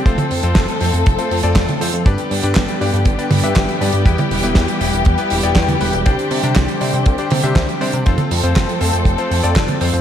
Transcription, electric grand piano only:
\new Staff \with { instrumentName = "Electric grand piano" } { \time 4/4 \key f \lydian \tempo 4 = 120 <c' f' a' c''>8. <c' f' a' c''>8. <c' f' a' c''>8. <c' f' a' c''>8 <c' f' a' d''>8. <c' f' a' c''>8 | <d' g' b' d''>8. <d' g' b' d''>8. <d' g' b' d''>8. <d' g' b' d''>8 <d' g' b' e''>8. <d' g' b' d''>8 | <b e' g' b'>8. <b e' g' b'>8. <b e' g' b'>8. <b e' g' b'>8 <b e' g' d''>8. <b e' g' b'>8 | <d' g' c'' d''>8. <d' g' c'' d''>8. <d' g' c'' d''>8. <d' g' c'' d''>8 <d' g' c'' e''>8. <d' g' c'' d''>8 |
<c' f' a' c''>8. <c' f' a' c''>8. <c' f' a' c''>8. <c' f' a' c''>8 <c' f' a' d''>8. <c' f' a' c''>8 | }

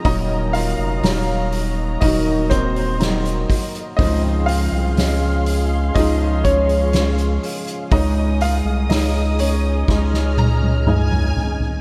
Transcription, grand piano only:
\new Staff \with { instrumentName = "Grand piano" } { \time 4/4 \key des \major \tempo 4 = 61 <ees' ees''>8 <f' f''>4 r8 <ees' ees''>8 <c' c''>4 r8 | <ees' ees''>8 <f' f''>4 r8 <ees' ees''>8 <des' des''>4 r8 | <ees' ees''>8 <f' f''>8 <ees' ees''>8 <des' des''>4. r4 | }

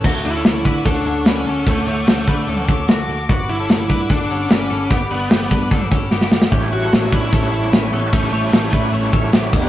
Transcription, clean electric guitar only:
\new Staff \with { instrumentName = "Clean electric guitar" } { \time 4/4 \key d \major \tempo 4 = 149 <a fis'>8. <cis' a'>8. <d' b'>8 <cis' a'>8 <cis' a'>8 <d' b'>8 <cis' a'>8 | <cis' a'>8 <e' cis''>8 <cis' a'>8 <d' b'>8 <cis' a'>8 <cis' a'>8 <a fis'>4 | <b fis'>8. <cis' a'>8. <d' b'>8 <d' a'>8 <cis' a'>8 <d' b'>8 <cis' a'>8 | <b g'>8 <d' b'>8 <b g'>8 <d' b'>8 <d' a'>8 <cis' a'>8 <b g'>4 |
<cis' g'>8. <cis' a'>8. <d' b'>8 <cis' a'>8 <cis' a'>8 <e' b'>8 <cis' a'>8 | <cis' a'>8 <e' cis''>8 <cis' a'>8 <d' b'>8 <cis' a'>8 <cis' a'>8 <b g'>4 | }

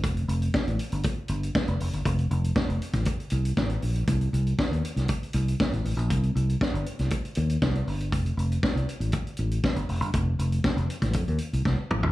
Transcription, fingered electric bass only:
\new Staff \with { instrumentName = "Fingered electric bass" } { \clef bass \time 4/4 \key f \mixolydian \tempo 4 = 119 f,,8 f,,8 r16 a,,16 r16 g,,16 r8 g,,8 r16 f,,16 f,,16 g,,16 | f,,8 f,,8 r16 f,,16 r16 a,,16 r8 c,8 a,,8 bes,,8 | c,8 c,8 r16 ees,16 r16 c,16 r8 c,8 r16 a,,16 a,,16 bes,,16 | c,8 c,8 r16 g,,16 r16 c,16 r8 ees,8 c,8 g,,8 |
f,,8 f,,8 r16 c,16 r16 a,,16 r8 a,,8 r16 g,,16 f,,16 g,,16 | f,,8 f,,8 r16 f,,16 r16 a,,16 f,16 ees,16 r16 c,16 c,16 r16 a,,16 bes,,16 | }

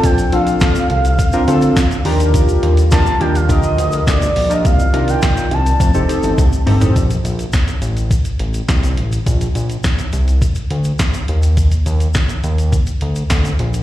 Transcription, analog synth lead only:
\new Staff \with { instrumentName = "Analog synth lead" } { \time 4/4 \key bes \major \tempo 4 = 104 g''8 f''2. r8 | r4 a''8 g''16 f''16 ees''4 d''8. ees''16 | f''8. g''8. a''2 r8 | r1 |
r1 | r1 | }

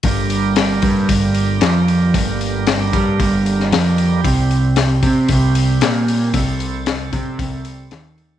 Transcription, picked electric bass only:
\new Staff \with { instrumentName = "Picked electric bass" } { \clef bass \time 4/4 \key g \minor \tempo 4 = 114 g,,4. g,8 g,,4 f,4 | g,,4. g,8 g,,4 f,4 | c,4. c8 c,4 bes,4 | c,4. c8 c,4 ees,4 | }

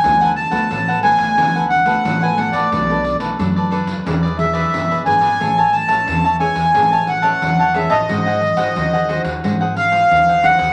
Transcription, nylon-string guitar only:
\new Staff \with { instrumentName = "Nylon-string guitar" } { \time 4/4 \key a \major \tempo 4 = 89 << { <a b fis'>8. <a b fis'>8. <a b fis'>8 <a b fis'>8 r16 <a b fis'>8. <a b fis'>16 r16 | <a d' fis'>16 <a d' fis'>8. <a d' fis'>4 <d' gis' b'>16 r16 <d' gis' b'>4 <d' gis' b'>16 r16 | <cis' gis' b'>8. <cis' b'>8. <cis' gis' b'>16 r16 <cis' gis' b'>8. <cis' b'>8. <cis' gis' b'>8 | <dis' fis' bis'>8 r16 <dis' fis' bis'>8. <dis' fis' bis'>16 r16 <dis' fis' bis'>8 r16 <dis' fis' bis'>8. <dis' fis' bis'>8 | } \\ { d4 a,4 d4 a,4 | b,4 fis4 e4 b,4 | a4 e4 a4 e4 | gis4 dis4 gis4 dis4 | } >> }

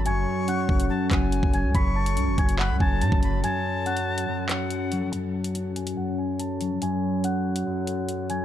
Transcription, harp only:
\new Staff \with { instrumentName = "Harp" } { \clef bass \time 4/4 \key fis \minor \tempo 4 = 142 <fis, fis>4 cis'4 fis,4. fis8 | fis,4 cis'4 fis,4. fis8 | fis,4 cis'4 fis,4. fis8 | fis,4 cis'4 fis,4. fis8 |
fis,4 cis'4 fis,4. fis8 | }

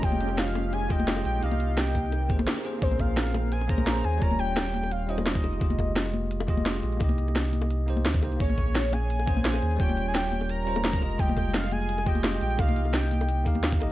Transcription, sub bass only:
\new Staff \with { instrumentName = "Sub bass" } { \clef bass \time 4/4 \key bes \dorian \tempo 4 = 172 f,,2.~ f,,8 bes,,8 | c,2~ c,8 aes,,8 r4 | bes,,2.~ bes,,8 ees,8 | ees,,2. f,,8 f,,8 |
f,,2.~ f,,8 bes,,8 | c,2. ees,8 c,8 | bes,,2.~ bes,,8 ees,8 | ees,,2. f,,8 f,,8 |
f,,2.~ f,,8 bes,,8 | c,2~ c,8 ees,4 g,,8 | }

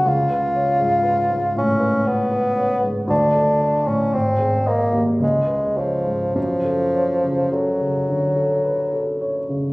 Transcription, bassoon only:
\new Staff \with { instrumentName = "Bassoon" } { \time 3/4 \key cis \phrygian \tempo 4 = 56 eis'4. cis'8 b4 | d'8. cis'16 bis8 ais16 r16 gis8 eis8 | eis4 fis4. r8 | }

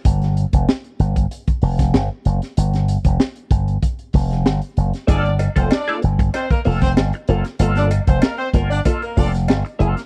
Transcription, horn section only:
\new Staff \with { instrumentName = "Horn section" } { \time 4/4 \key g \dorian \tempo 4 = 95 r1 | r1 | <d' d''>8 r16 <c' c''>16 <d' d''>8 r8 <c' c''>16 <bes bes'>16 r16 <c' c''>16 r4 | r16 <d' d''>16 r16 <c' c''>16 <bes bes'>16 <c' c''>16 r16 <d' d''>16 r16 <bes bes'>16 <d' d''>16 r4 r16 | }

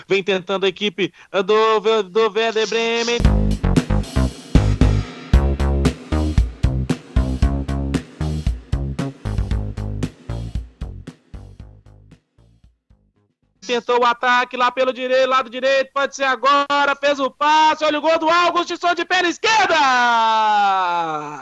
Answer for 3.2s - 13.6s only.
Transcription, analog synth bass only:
\new Staff \with { instrumentName = "Analog synth bass" } { \clef bass \time 4/4 \key aes \mixolydian \tempo 4 = 115 aes,,8. ges,,16 r16 aes,,16 r16 c,16 r8 aes,,8 aes,,8 r8 | des,8 des,8. r16 ees,8 r8 c,8 r8 c,8 | des,8 des,8. r16 ees,8 r8 des,8 des16 r16 aes,,16 g,,16 | aes,,8 aes,,8. r16 bes,,8 r8 ges,,8 r8 g,,8 |
aes,,8 aes,,8. r16 bes,,8 r8 aes,,8 aes,16 r16 aes,,16 g,,16 | }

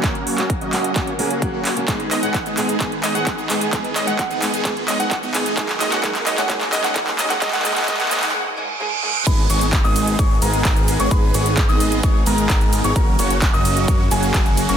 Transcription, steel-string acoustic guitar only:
\new Staff \with { instrumentName = "Steel-string acoustic guitar" } { \time 4/4 \key gis \minor \tempo 4 = 130 <fis ais cis' fis'>16 r8 <fis ais cis' fis'>16 r8 <fis ais cis' fis'>16 r16 <fis ais cis' fis'>16 r16 <fis ais cis' gis'>16 r16 <fis ais cis' fis'>8. <fis ais cis' fis'>16 | <gis, gis b dis' gis'>16 r8 <gis, gis b dis' gis'>16 r8 <gis, gis b dis' gis'>16 r16 <gis, gis b dis' gis'>16 r8 <gis, gis b dis' gis'>16 r8 <gis, gis b dis' gis'>16 r16 | <gis, gis b dis' gis'>16 r8 <gis, gis b dis' gis'>16 r8 <gis, gis b dis' gis'>16 r16 <gis, gis b dis' gis'>16 r8 <gis, gis b dis' gis'>16 r8 <gis, gis b dis' gis'>16 r16 | <gis, gis ais dis' gis'>16 r8 <gis, gis ais dis' gis'>16 <gis, gis ais dis' gis'>16 r8 <gis, gis ais dis' gis'>16 <gis, gis ais dis' gis'>16 r8 <gis, gis ais dis' gis'>16 <gis, gis ais dis' gis'>16 r8 <gis, gis ais dis' gis'>16 |
<gis, gis ais dis' gis'>16 r16 <gis, gis ais dis' gis'>16 r16 <gis, gis ais dis' gis'>16 r16 <gis, gis ais dis' gis'>16 r16 <gis, gis ais dis' gis'>16 r16 <gis, gis ais dis' gis'>16 r16 <gis, gis ais dis' gis'>16 r16 <gis, gis ais dis' gis'>16 r16 | r1 | r1 | r1 | }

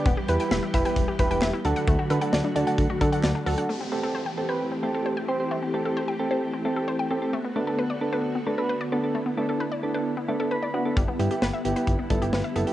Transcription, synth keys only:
\new Staff \with { instrumentName = "Synth keys" } { \time 4/4 \key a \dorian \tempo 4 = 132 << { r1 | r1 | r1 | r1 |
r1 | r2. b''4 | r1 | } \\ { r8 <e' g' b'>16 <e' g' b'>16 r8 <e' g' b'>16 <e' g' b'>16 r8 <e' g' b'>16 <e' g' b'>16 r8 <d' fis' a'>8~ | <d' fis' a'>16 r16 <d' fis' b'>16 <d' fis' a'>16 r8 <d' fis' a'>16 <d' fis' a'>16 r8 <d' fis' a'>16 <d' fis' a'>16 r8 <d' fis' a'>16 <d' fis' a'>16 | r8 <c' g' a'>16 <c' g' a'>16 r8 <c' g' a'>16 <c' g' b'>16 r8 <c' g' a'>16 <c' g' a'>16 r8 <c' g' c''>16 <c' g' c''>16 | r8 <c' g' a'>16 <c' g' a'>16 r8 <c' g' a'>16 <c' g' a'>16 r8 <c' g' a'>16 <c' g' a'>16 r8 <c' g' a'>16 <c' g' a'>16 |
r8 <b d' a'>16 <b d' a'>16 r8 <b d' a'>16 <b d' a'>16 r8 <b d' a'>16 <b d' b'>16 r8 <b d' a'>16 <b d' a'>16 | r8 <b d' a'>16 <b d' a'>16 r8 <b d' a'>16 <b d' a'>16 r8 <b d' a'>16 <b d' a'>16 r8 <b d' fis'>16 <b d' a'>16 | r8 <b e' g'>16 <b e' g'>16 r8 <b e' g'>16 <b e' g'>16 r8 <b e' a'>16 <b e' g'>16 r8 <b e' a'>16 <b e' g'>16 | } >> }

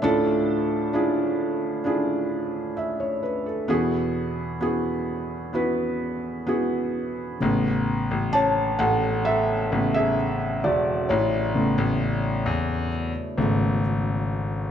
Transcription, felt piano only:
<<
  \new Staff \with { instrumentName = "Felt piano" } { \time 4/4 \key a \major \tempo 4 = 65 << { e''16 r2 r8. e''16 cis''16 b'16 a'16~ | a'16 r2. r8. | r4 <cis'' a''>8 <a' fis''>8 <a' e''>8. <gis' e''>8. <fis' d''>8 | <e' cis''>2 r2 | } \\ { <d' e' f' a'>4 <d' e' f' gis'>4 <d' e' f' gis'>4 r4 | <b e' fis' gis'>4 <b e' fis' gis'>4 <b e' fis' b'>4 <b e' fis' gis'>4 | r1 | r1 | } >> }
  \new Staff \with { instrumentName = "Felt piano" } { \clef bass \time 4/4 \key a \major <d, a,>1 | <e, b,>1 | <cis a b>4. r4 <cis a b>8 r4 | r8 <cis a b>2 <cis a b>8 r4 | }
>>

